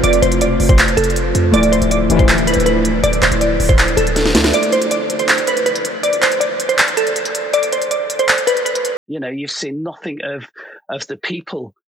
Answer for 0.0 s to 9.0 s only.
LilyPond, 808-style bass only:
\new Staff \with { instrumentName = "808-style bass" } { \clef bass \time 4/4 \key d \dorian \tempo 4 = 160 f,,8 f,,8 e,,8 f,,4 f,,4 f,8 | d,,8. d,,8. d,,4~ d,,16 d,,4~ d,,16 | d,,8 d,,16 d,,8. d,,4 d,,4 d,8 | r1 |
r1 | r1 | }